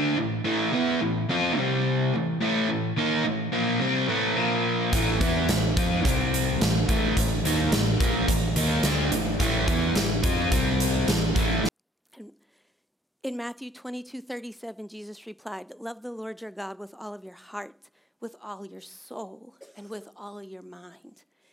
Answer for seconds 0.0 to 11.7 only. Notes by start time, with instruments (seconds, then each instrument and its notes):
Already playing: overdriven electric guitar D3 A3 D4
0.17 overdriven electric guitar A2 E3
0.45 overdriven electric guitar A2 E3 A3
0.73 overdriven electric guitar E3 B3 E4
1.01 overdriven electric guitar A2 E3
1.29 overdriven electric guitar F3 C4 F4
1.57 overdriven electric guitar C3 G3 C4
2.14 overdriven electric guitar A2 E3
2.41 overdriven electric guitar A2 E3 A3
2.69 overdriven electric guitar A2 E3
2.97 overdriven electric guitar D#3 A#3 D#4
3.25 overdriven electric guitar A2 E3
3.52 overdriven electric guitar A#2 F3 A#3
3.80 overdriven electric guitar C3 G3 C4
4.08 overdriven electric guitar A2 E3 A3
4.36 overdriven electric guitar A#2 F3 A#3
4.92 fingered electric bass A1, overdriven electric guitar A2 E3 A3, kick, closed hi-hat
5.20 fingered electric bass E2, overdriven electric guitar E3 B3 E4, kick, closed hi-hat
5.49 fingered electric bass A1, overdriven electric guitar A2 E3, snare, closed hi-hat
5.77 fingered electric bass F2, overdriven electric guitar F3 C4 F4, kick, closed hi-hat
6.05 fingered electric bass C2, overdriven electric guitar C3 G3 C4, kick, closed hi-hat
6.34 closed hi-hat
6.61 fingered electric bass A1, overdriven electric guitar A2 E3, snare, closed hi-hat
6.88 fingered electric bass A1, overdriven electric guitar A2 E3 A3, kick, closed hi-hat
7.17 fingered electric bass A1, overdriven electric guitar A2 E3, kick, closed hi-hat
7.44 fingered electric bass D#2, overdriven electric guitar D#3 A#3 D#4, closed hi-hat
7.72 fingered electric bass A1, overdriven electric guitar A2 E3, snare, closed hi-hat
8.00 fingered electric bass A#1, overdriven electric guitar A#2 F3 A#3, kick, closed hi-hat
8.28 fingered electric bass A1, overdriven electric guitar A2 E3, kick, closed hi-hat
8.56 fingered electric bass D#2, overdriven electric guitar D#3 A#3 D#4, closed hi-hat
8.83 fingered electric bass D2, overdriven electric guitar D3 A3 D4, snare, closed hi-hat
9.12 fingered electric bass A1, overdriven electric guitar A2 E3, closed hi-hat
9.40 fingered electric bass A1, overdriven electric guitar A2 E3 A3, kick, closed hi-hat
9.68 fingered electric bass E2, overdriven electric guitar E3 B3 E4, kick, closed hi-hat
9.95 fingered electric bass A1, overdriven electric guitar A2 E3, snare, closed hi-hat
10.24 fingered electric bass F2, overdriven electric guitar F3 C4 F4, kick, closed hi-hat
10.52 fingered electric bass C2, overdriven electric guitar C3 G3 C4, kick, closed hi-hat
10.80 closed hi-hat
11.07 fingered electric bass A1, overdriven electric guitar A2 E3, snare, closed hi-hat
11.35 fingered electric bass A1, overdriven electric guitar A2 E3 A3, kick, closed hi-hat
11.64 fingered electric bass A1, overdriven electric guitar A2 E3, snare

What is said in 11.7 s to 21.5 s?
And in Matthew 22 37, Jesus replied, Love the Lord your God with all of your heart, with all your soul, and with all your mind.